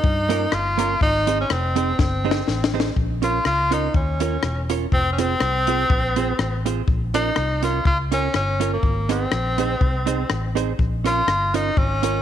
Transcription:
Already playing: tenor saxophone D#4
0.04 fingered electric bass G2, kick
0.29 hollow-body jazz guitar A#3 C#4 F4 A#4, closed hi-hat
0.52 fingered electric bass G1, tenor saxophone F4, cross-stick
0.78 hollow-body jazz guitar A#3 C#4 F4 A#4, closed hi-hat
1.01 fingered electric bass G#1, tenor saxophone D#4, kick
1.27 hollow-body jazz guitar C4 D#4 G#4 C5, closed hi-hat
1.41 tenor saxophone C#4
1.50 fingered electric bass F1, tenor saxophone C4, cross-stick
1.76 hollow-body jazz guitar C4 D#4 G#4 C5, closed hi-hat
1.99 fingered electric bass G1, tenor saxophone C4, kick, snare
2.25 hollow-body jazz guitar C4 D#4 G#4 C5
2.31 snare
2.48 fingered electric bass A1, snare
2.64 snare
2.74 hollow-body jazz guitar C4 D#4 G#4 C5
2.80 snare
2.96 fingered electric bass A#1, kick
3.22 hollow-body jazz guitar C#4 F4 A#4 C#5, tenor saxophone F4, closed hi-hat
3.45 fingered electric bass C#2, tenor saxophone F4, cross-stick
3.71 hollow-body jazz guitar C#4 F4 A#4 C#5, tenor saxophone D#4, closed hi-hat
3.94 fingered electric bass D#2, tenor saxophone C#4, kick
4.20 hollow-body jazz guitar C#4 F4 A#4 C#5, closed hi-hat
4.43 fingered electric bass E1, cross-stick
4.70 hollow-body jazz guitar C#4 F4 A#4 C#5, closed hi-hat
4.92 fingered electric bass F1, tenor saxophone C4, kick
5.12 tenor saxophone C#4
5.18 hollow-body jazz guitar C4 F4 G#4 C5, tenor saxophone C4, cross-stick, closed hi-hat
5.40 fingered electric bass C2, cross-stick
5.67 hollow-body jazz guitar C4 F4 G#4 C5, closed hi-hat
5.90 fingered electric bass A#1, kick
6.16 hollow-body jazz guitar C4 F4 G#4 C5, closed hi-hat
6.39 fingered electric bass A1, cross-stick
6.66 hollow-body jazz guitar C4 F4 G#4 C5, closed hi-hat
6.88 fingered electric bass A#1, kick
7.14 hollow-body jazz guitar C#4 F4 A#4 C#5, tenor saxophone D#4, closed hi-hat
7.36 fingered electric bass C2, cross-stick
7.63 hollow-body jazz guitar C#4 F4 A#4 C#5, tenor saxophone F4, closed hi-hat
7.85 fingered electric bass C#2, tenor saxophone F4, kick
8.11 hollow-body jazz guitar C#4 F4 A#4 C#5, tenor saxophone C#4, closed hi-hat
8.34 fingered electric bass G1, tenor saxophone C#4, cross-stick
8.60 hollow-body jazz guitar C#4 F4 A#4 C#5, closed hi-hat
8.73 tenor saxophone A#3
8.83 fingered electric bass G#1, kick
9.09 hollow-body jazz guitar C4 D#4 G#4 C5, tenor saxophone C4, cross-stick, closed hi-hat
9.32 fingered electric bass A#1, cross-stick
9.58 hollow-body jazz guitar C4 D#4 G#4 C5, closed hi-hat
9.81 fingered electric bass C2, kick
10.06 hollow-body jazz guitar C4 D#4 G#4 C5, closed hi-hat
10.30 fingered electric bass A1, cross-stick
10.55 hollow-body jazz guitar C4 D#4 G#4 C5, closed hi-hat
10.79 fingered electric bass A#1, kick
11.04 hollow-body jazz guitar C#4 F4 A#4 C#5, tenor saxophone F4, cross-stick, closed hi-hat
11.27 fingered electric bass G1, cross-stick
11.54 hollow-body jazz guitar C#4 F4 A#4 C#5, tenor saxophone D#4, closed hi-hat
11.77 fingered electric bass G#1, tenor saxophone C#4, kick
12.03 hollow-body jazz guitar C#4 F4 A#4 C#5, closed hi-hat

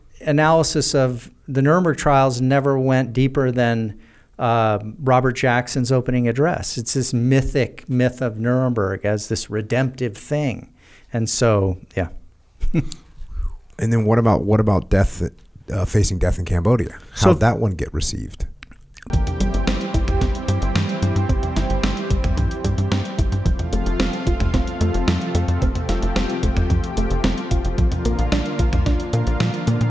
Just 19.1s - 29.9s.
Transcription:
Already playing: analog synth pad G4
19.13 analog synth bass G1, analog synth pad E3 G3 C4, synth arpeggio sound E3, kick, closed hi-hat
19.27 closed hi-hat, mid tom
19.40 analog synth bass G1, synth arpeggio sound G3, closed hi-hat
19.54 analog synth bass G1, closed hi-hat
19.67 analog synth bass G1, synth arpeggio sound C4, snare, closed hi-hat
19.81 closed hi-hat
19.94 analog synth bass G1, synth arpeggio sound E4, kick, closed hi-hat
20.08 analog synth bass G1, kick, closed hi-hat, mid tom
20.21 analog synth bass G1, synth arpeggio sound C4, kick, snare, closed hi-hat
20.35 closed hi-hat
20.48 analog synth bass G2, synth arpeggio sound G3, closed hi-hat
20.62 analog synth bass G1, closed hi-hat
20.75 analog synth bass G2, synth arpeggio sound E3, snare, closed hi-hat
20.89 closed hi-hat
21.02 analog synth bass G2, synth arpeggio sound G3, closed hi-hat
21.16 analog synth bass G2, closed hi-hat
21.29 analog synth bass G1, synth arpeggio sound C4, kick, closed hi-hat
21.43 closed hi-hat, mid tom
21.56 analog synth bass G1, synth arpeggio sound E4, snare, closed hi-hat
21.70 analog synth bass G1, closed hi-hat
21.83 analog synth bass G1, synth arpeggio sound C4, snare, closed hi-hat
21.97 closed hi-hat
22.10 analog synth bass G1, synth arpeggio sound G3, kick, closed hi-hat
22.24 analog synth bass G1, kick, closed hi-hat, mid tom
22.37 analog synth bass G2, synth arpeggio sound E3, kick, closed hi-hat
22.51 closed hi-hat
22.64 analog synth bass G2, synth arpeggio sound G3, kick, closed hi-hat
22.78 analog synth bass G2, closed hi-hat
22.92 analog synth bass G2, synth arpeggio sound C4, snare, closed hi-hat
23.05 closed hi-hat
23.19 analog synth bass G1, synth arpeggio sound E4, kick, closed hi-hat
23.32 analog synth bass G2, closed hi-hat
23.46 analog synth bass F1, analog synth pad C3 F3 A3 F4, synth arpeggio sound F3, kick, closed hi-hat
23.59 closed hi-hat, mid tom
23.73 analog synth bass F1, synth arpeggio sound A3, closed hi-hat
23.86 analog synth bass F1, closed hi-hat
23.99 analog synth bass F1, synth arpeggio sound C4, snare, closed hi-hat
24.13 closed hi-hat
24.27 analog synth bass F1, synth arpeggio sound F4, kick, closed hi-hat
24.40 analog synth bass F1, kick, closed hi-hat, mid tom
24.54 analog synth bass F1, synth arpeggio sound C4, kick, snare, closed hi-hat
24.67 closed hi-hat
24.81 analog synth bass F2, synth arpeggio sound A3, closed hi-hat
24.94 analog synth bass F1, closed hi-hat
25.08 analog synth bass F2, synth arpeggio sound F3, snare, closed hi-hat
25.21 closed hi-hat
25.35 analog synth bass F2, synth arpeggio sound A3, closed hi-hat
25.48 analog synth bass F2, closed hi-hat
25.62 analog synth bass F1, synth arpeggio sound C4, analog synth pad G4, kick, closed hi-hat
25.75 closed hi-hat, mid tom
25.89 analog synth bass F1, synth arpeggio sound F4, snare, closed hi-hat
26.02 analog synth bass F1, closed hi-hat
26.16 analog synth bass F1, synth arpeggio sound C4, snare, closed hi-hat
26.30 closed hi-hat
26.43 analog synth bass F1, synth arpeggio sound A3, kick, closed hi-hat
26.56 analog synth bass F1, closed hi-hat, mid tom
26.70 analog synth bass F2, synth arpeggio sound F3, kick, closed hi-hat
26.84 closed hi-hat
26.97 analog synth bass F1, synth arpeggio sound A3, closed hi-hat
27.10 analog synth bass F1, closed hi-hat
27.24 analog synth bass F1, synth arpeggio sound C4, snare, closed hi-hat
27.38 closed hi-hat
27.51 analog synth bass F1, synth arpeggio sound F4, kick, closed hi-hat
27.65 analog synth bass F1, closed hi-hat
27.78 analog synth bass A#1, analog synth pad D3 A#3 F4, synth arpeggio sound F3, kick, closed hi-hat
27.92 closed hi-hat, mid tom
28.05 analog synth bass A#1, synth arpeggio sound A#3, closed hi-hat
28.19 analog synth bass A#1, closed hi-hat
28.32 analog synth bass A#1, synth arpeggio sound D4, snare, closed hi-hat
28.46 closed hi-hat
28.59 analog synth bass A#1, synth arpeggio sound F4, kick, closed hi-hat
28.73 analog synth bass A#1, kick, closed hi-hat, mid tom
28.86 analog synth bass A#1, synth arpeggio sound D4, kick, snare, closed hi-hat
29.00 closed hi-hat
29.13 analog synth bass A#2, synth arpeggio sound A#3, closed hi-hat
29.27 analog synth bass A#1, closed hi-hat
29.40 analog synth bass A#2, synth arpeggio sound F3, snare, closed hi-hat
29.54 closed hi-hat
29.67 analog synth bass A#2, synth arpeggio sound A#3, closed hi-hat
29.81 analog synth bass A#2, closed hi-hat

